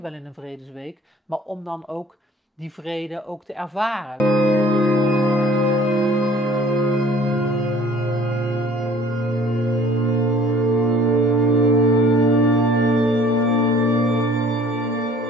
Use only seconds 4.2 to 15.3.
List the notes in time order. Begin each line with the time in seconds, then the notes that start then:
Already playing: C#3 G#3 D#4 F4 C5
7.18 A#2
7.75 A#3
8.42 A4
9.03 D4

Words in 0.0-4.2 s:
wel in een vredesweek, maar om dan ook die vrede ook te ervaren,